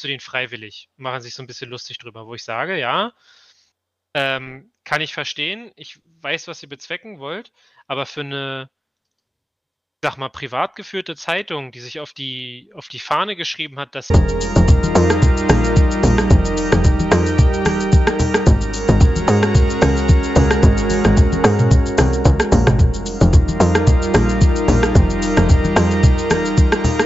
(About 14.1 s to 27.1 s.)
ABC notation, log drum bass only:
X:1
M:4/4
L:1/16
Q:"Swing 16ths" 1/4=111
K:Fm
V:1 name="Log drum bass" clef=bass
F,,,3 F,,,3 F,,4 B,,,4 B,,,2 | F,,,3 F,,,3 F,,4 F,,,2 z4 | A,,,3 A,,,3 A,,4 D,,4 D,,2 | A,,,3 A,,,3 A,,4 C,,2 D,, z B,,, A,,, |
F,,,3 F,,,3 F,,4 B,,,4 B,,,2 | F,,,3 F,,,3 F,,4 F,,,2 z4 |]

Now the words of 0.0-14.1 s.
du den freiwillig. Machen sich so ein bisschen lustig drüber, wo ich sage, ja, ähm, kann ich verstehen. Ich weiß, was ihr bezwecken wollt, aber für eine, sag mal, privat geführte Zeitung, die sich auf die, auf die Fahne geschrieben hat, dass